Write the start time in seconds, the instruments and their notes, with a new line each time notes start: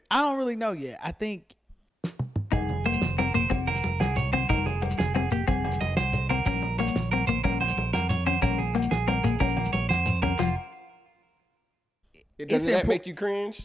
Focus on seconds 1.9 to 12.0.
2.04 snare
2.19 high tom
2.36 mid tom
2.52 fingered electric bass F1, clean electric guitar D#4 G#4, kick, closed hi-hat, muted conga, low agogo, shekere
2.61 high conga
2.69 closed hi-hat, low conga
2.85 clean electric guitar A#3 C5, closed hi-hat, muted conga, low agogo
2.93 high conga, shekere
3.01 fingered electric bass F1, snare, closed hi-hat, low conga, shekere
3.18 clean electric guitar C4 A#4, closed hi-hat, muted conga, high conga, low conga, low agogo
3.34 fingered electric bass F1, clean electric guitar A#3 C5, closed hi-hat, low conga, shekere
3.50 fingered electric bass F1, clean electric guitar C4, muted clean electric guitar stroke, kick, closed hi-hat, muted conga, high conga, low agogo, shekere
3.60 low conga
3.67 clean electric guitar A#4, closed hi-hat, low conga, low agogo
3.75 high conga, shekere
3.84 fingered electric bass F1, closed hi-hat, muted conga, low conga
4.00 fingered electric bass C2, clean electric guitar G#4, snare, closed hi-hat, high conga, low conga, low agogo
4.16 clean electric guitar C#5, closed hi-hat, muted conga, shekere
4.33 clean electric guitar C4 C5, closed hi-hat, high conga, low conga, low agogo
4.41 low conga
4.49 fingered electric bass F1, clean electric guitar D#4 A#4, kick, closed hi-hat, muted conga, low agogo, shekere
4.58 high conga
4.66 clean electric guitar G#4, closed hi-hat, low conga
4.82 muted clean electric guitar stroke, closed hi-hat, muted conga, low agogo
4.90 high conga, shekere
4.98 fingered electric bass F1, clean electric guitar G#4, snare, closed hi-hat, low conga, shekere
5.14 clean electric guitar C4 G#4, closed hi-hat, muted conga, high conga, low conga, low agogo
5.31 fingered electric bass F1, clean electric guitar A#3 G4, closed hi-hat, shekere
5.47 fingered electric bass F1, clean electric guitar C4 G#4, kick, closed hi-hat, muted conga, high conga, low agogo, shekere
5.57 low conga
5.64 closed hi-hat, low conga, low agogo
5.72 high conga, shekere
5.81 fingered electric bass F1, clean electric guitar D#5, closed hi-hat, muted conga, low conga
5.97 fingered electric bass C2, clean electric guitar C5, snare, closed hi-hat, high conga, low conga, low agogo
6.12 closed hi-hat, muted conga, shekere
6.29 clean electric guitar C4 A#4, closed hi-hat, low conga, low agogo
6.38 low conga
6.46 fingered electric bass A#1, clean electric guitar C#4 A#4, kick, closed hi-hat, muted conga, low agogo, shekere
6.54 high conga
6.62 closed hi-hat, low conga
6.78 clean electric guitar A#3 C#5, closed hi-hat, muted conga, low agogo
6.87 high conga, shekere
6.95 fingered electric bass A#1, snare, closed hi-hat, low conga, shekere
7.11 clean electric guitar C4 A#4, closed hi-hat, high conga, low conga, low agogo
7.27 fingered electric bass A#1, clean electric guitar A#3 C5, closed hi-hat, low conga, shekere
7.44 fingered electric bass A#1, clean electric guitar C#4 A#4, kick, closed hi-hat, muted conga, high conga, low agogo, shekere
7.52 low conga
7.61 clean electric guitar C5, closed hi-hat, low conga, low agogo
7.68 high conga, shekere
7.77 fingered electric bass A#1, closed hi-hat, muted conga, low conga
7.93 fingered electric bass F2, clean electric guitar A#4, snare, closed hi-hat, high conga, low conga, low agogo
8.09 clean electric guitar C#5, closed hi-hat, muted conga, shekere
8.26 clean electric guitar C#4 C5, closed hi-hat, low conga, low agogo
8.35 low conga
8.42 fingered electric bass A#1, clean electric guitar C#4 A#4, kick, closed hi-hat, muted conga, low agogo, shekere
8.51 high conga, low conga
8.58 clean electric guitar G#4, closed hi-hat, low conga
8.75 clean electric guitar A#3, closed hi-hat, muted conga, low agogo
8.82 high conga, low conga, shekere
8.91 fingered electric bass A#1, clean electric guitar G#4, snare, closed hi-hat, low conga
9.08 clean electric guitar C4 A#4, closed hi-hat, muted conga, high conga, low agogo
9.24 fingered electric bass A#1, clean electric guitar A#3 G#4, snare, closed hi-hat, low conga, shekere
9.40 fingered electric bass A#1, clean electric guitar C#4 A#4, kick, closed hi-hat, muted conga, high conga, low agogo
9.49 low conga, shekere
9.57 closed hi-hat, low conga, low agogo
9.65 high conga, shekere
9.73 fingered electric bass A#1, clean electric guitar C#5, closed hi-hat, muted conga
9.82 low conga
9.89 fingered electric bass F2, clean electric guitar C5, snare, high conga, low conga, low agogo
10.06 mid tom, muted conga, shekere
10.15 shekere
10.22 clean electric guitar C#4 A#4, floor tom, high conga, low conga, low agogo
10.31 low conga
10.39 fingered electric bass F1, clean electric guitar F3 F4, snare, crash, muted conga, low agogo, shekere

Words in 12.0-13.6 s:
It doesn't it's that impor- make you cringe?